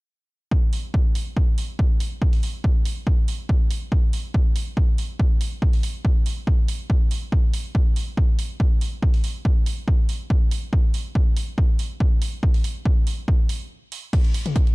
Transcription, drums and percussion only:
0.51 kick loud
0.73 open hi-hat loud
0.94 kick loud
1.15 open hi-hat loud
1.37 kick loud
1.58 open hi-hat loud
1.79 kick loud
2.00 open hi-hat loud
2.22 kick loud
2.33 open hi-hat medium
2.43 open hi-hat loud
2.64 kick loud
2.85 open hi-hat loud
3.07 kick loud
3.28 open hi-hat loud
3.49 kick loud
3.71 open hi-hat loud
3.92 kick loud
4.13 open hi-hat loud
4.34 kick loud
4.56 open hi-hat loud
4.77 kick loud
4.98 open hi-hat loud
5.20 kick loud
5.41 open hi-hat loud
5.62 kick loud
5.73 open hi-hat medium
5.83 open hi-hat loud
6.05 kick loud
6.26 open hi-hat loud
6.47 kick loud
6.68 open hi-hat loud
6.90 kick loud
7.11 open hi-hat loud
7.32 kick loud
7.54 open hi-hat loud
7.75 kick loud
7.96 open hi-hat loud
8.17 kick loud
8.39 open hi-hat loud
8.60 kick loud
8.81 open hi-hat loud
9.02 kick loud
9.14 open hi-hat medium
9.24 open hi-hat loud
9.45 kick loud
9.66 open hi-hat medium
9.88 kick loud
10.09 open hi-hat loud
10.30 kick loud
10.51 open hi-hat loud
10.73 kick loud
10.94 open hi-hat loud
11.15 kick loud
11.37 open hi-hat loud
11.58 kick loud
11.79 open hi-hat loud
12.00 kick loud
12.22 open hi-hat loud
12.43 kick loud
12.54 open hi-hat medium
12.64 open hi-hat loud
12.85 kick loud
13.07 open hi-hat loud
13.28 kick loud
13.49 open hi-hat loud
13.92 open hi-hat loud
14.13 kick loud
14.13 closed hi-hat medium
14.13 crash medium
14.24 closed hi-hat medium
14.34 open hi-hat loud
14.46 closed hi-hat medium
14.46 mid tom medium
14.56 kick loud
14.56 closed hi-hat medium
14.67 closed hi-hat medium

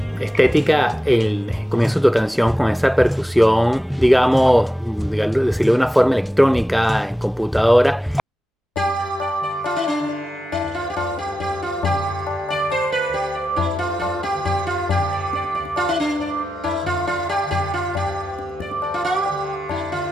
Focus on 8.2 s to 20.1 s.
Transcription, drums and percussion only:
8.76 tabla tin loud
8.76 tabla ge medium
9.20 tabla na medium
9.64 tabla na medium
9.87 tabla na medium
10.09 tabla tin medium
10.52 tabla na medium
10.52 tabla ge medium
10.97 tabla na medium
10.97 tabla ge medium
11.18 tabla te medium
11.40 tabla tin medium
11.40 tabla ge medium
11.83 tabla tin medium
11.83 tabla ge medium
12.27 tabla na medium
12.49 tabla na medium
12.71 tabla na medium
13.14 tabla tin medium
13.58 tabla na medium
13.58 tabla ge medium
14.02 tabla na medium
14.02 tabla ge medium
14.24 tabla te medium
14.46 tabla tin medium
14.46 tabla ge medium
14.89 tabla tin medium
14.89 tabla ge medium
15.33 tabla te medium
15.44 tabla te soft
15.55 tabla ke medium
15.65 tabla te medium
15.76 tabla na medium
16.20 tabla tin medium
16.64 tabla na medium
16.64 tabla ge medium
16.87 tabla ge soft
17.07 tabla tin medium
17.07 tabla ge medium
17.30 tabla na medium
17.52 tabla tin medium
17.52 tabla ge medium
17.95 tabla tin loud
17.95 tabla ge medium
18.39 tabla te medium
18.50 tabla te soft
18.60 tabla ke medium
18.71 tabla te medium
18.82 tabla na medium
19.26 tabla tin medium
19.69 tabla na medium
19.69 tabla ge medium

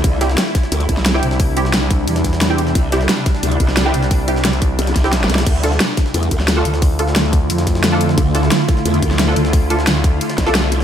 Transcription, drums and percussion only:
0.04 kick loud
0.04 closed hi-hat medium
0.04 ride medium
0.21 snare medium
0.21 closed hi-hat medium
0.21 ride medium
0.30 snare soft
0.38 snare loud
0.38 closed hi-hat medium
0.38 ride medium
0.55 kick loud
0.55 snare soft
0.55 closed hi-hat medium
0.55 ride medium
0.63 snare soft
0.72 closed hi-hat medium
0.72 ride medium
0.80 closed hi-hat soft
0.89 kick medium
0.89 closed hi-hat medium
0.89 ride medium
0.97 snare soft
1.06 snare loud
1.06 closed hi-hat medium
1.06 ride medium
1.23 closed hi-hat medium
1.23 ride medium
1.31 snare medium
1.40 kick loud
1.40 closed hi-hat medium
1.40 open hi-hat medium
1.57 closed hi-hat medium
1.57 ride medium
1.65 snare soft
1.74 snare loud
1.74 closed hi-hat medium
1.74 ride medium
1.91 kick loud
1.91 closed hi-hat medium
1.91 ride medium
2.08 closed hi-hat medium
2.08 ride medium
2.16 snare medium
2.16 closed hi-hat soft
2.24 kick medium
2.24 snare soft
2.24 closed hi-hat medium
2.24 ride medium
2.33 snare medium
2.41 snare loud
2.41 closed hi-hat medium
2.41 ride medium
2.58 closed hi-hat medium
2.58 ride medium
2.67 snare soft
2.75 kick loud
2.75 closed hi-hat medium
2.75 ride medium
2.92 snare medium
2.92 closed hi-hat medium
2.92 ride medium
3.01 snare soft
3.09 snare loud
3.09 closed hi-hat medium
3.09 ride medium
3.26 kick loud
3.26 snare soft
3.26 closed hi-hat medium
3.26 ride medium
3.35 snare soft
3.43 closed hi-hat loud
3.43 ride medium
3.52 closed hi-hat soft
3.60 kick medium
3.60 closed hi-hat medium
3.60 ride medium
3.68 snare soft
3.68 snare medium
3.77 snare loud
3.77 closed hi-hat medium
3.77 ride medium
3.94 closed hi-hat medium
3.94 ride medium
4.03 snare medium
4.11 kick loud
4.11 closed hi-hat medium
4.11 open hi-hat medium
4.28 closed hi-hat medium
4.28 ride medium
4.36 snare soft
4.45 snare loud
4.45 closed hi-hat loud
4.45 ride medium
4.53 closed hi-hat soft
4.62 kick loud
4.62 closed hi-hat medium
4.62 ride medium
4.79 closed hi-hat loud
4.79 ride medium
4.87 snare medium
4.87 closed hi-hat soft
4.96 kick medium
4.96 snare soft
4.96 closed hi-hat medium
4.96 ride medium
5.04 snare medium
5.13 snare medium
5.13 snare loud
5.13 closed hi-hat medium
5.13 ride medium
5.24 snare medium
5.30 snare soft
5.30 closed hi-hat medium
5.30 ride medium
5.35 snare loud
5.38 snare loud
5.38 ride medium
5.47 kick loud
5.47 closed hi-hat medium
5.47 ride medium
5.47 crash medium
5.63 snare medium
5.63 closed hi-hat medium
5.63 ride medium
5.72 snare soft
5.80 snare loud
5.80 closed hi-hat loud
5.80 ride medium
5.97 kick loud
5.97 snare soft
5.97 closed hi-hat medium
5.97 ride medium
6.06 snare soft
6.14 closed hi-hat loud
6.14 ride medium
6.23 closed hi-hat soft
6.31 kick medium
6.31 closed hi-hat medium
6.31 ride medium
6.40 snare soft
6.40 snare medium
6.48 snare loud
6.48 closed hi-hat loud
6.48 ride medium
6.65 closed hi-hat medium
6.65 ride medium
6.74 snare medium
6.82 kick loud
6.82 closed hi-hat medium
6.82 open hi-hat medium
6.99 closed hi-hat medium
6.99 ride medium
7.08 snare soft
7.16 snare loud
7.16 closed hi-hat medium
7.16 ride medium
7.33 kick loud
7.33 closed hi-hat medium
7.33 ride medium
7.50 closed hi-hat loud
7.50 ride medium
7.58 snare soft
7.58 closed hi-hat soft
7.67 kick medium
7.67 snare soft
7.67 closed hi-hat medium
7.67 ride medium
7.75 snare medium
7.84 snare loud
7.84 closed hi-hat loud
7.84 ride medium
8.01 closed hi-hat medium
8.01 ride medium
8.09 snare soft
8.18 kick loud
8.18 closed hi-hat medium
8.18 ride medium
8.35 snare medium
8.35 closed hi-hat medium
8.35 ride medium
8.43 snare soft
8.52 snare loud
8.52 closed hi-hat loud
8.52 ride medium
8.69 kick loud
8.69 snare soft
8.69 closed hi-hat medium
8.69 ride medium
8.77 snare soft
8.86 closed hi-hat loud
8.86 ride medium
8.94 closed hi-hat soft
9.02 kick medium
9.02 closed hi-hat medium
9.02 ride medium
9.11 snare soft
9.19 snare loud
9.19 closed hi-hat medium
9.19 ride medium
9.36 closed hi-hat medium
9.36 ride medium
9.45 snare medium
9.53 kick loud
9.53 closed hi-hat medium
9.53 open hi-hat medium
9.70 closed hi-hat medium
9.70 ride medium
9.79 snare soft
9.87 snare loud
9.87 closed hi-hat medium
9.87 ride medium
10.04 kick loud
10.04 closed hi-hat medium
10.04 ride medium
10.21 closed hi-hat medium
10.21 ride medium
10.30 snare medium
10.30 closed hi-hat soft
10.38 kick medium
10.38 snare soft
10.38 closed hi-hat medium
10.38 ride medium
10.47 snare medium
10.55 snare loud
10.55 closed hi-hat medium
10.55 ride medium
10.72 closed hi-hat medium
10.72 ride medium

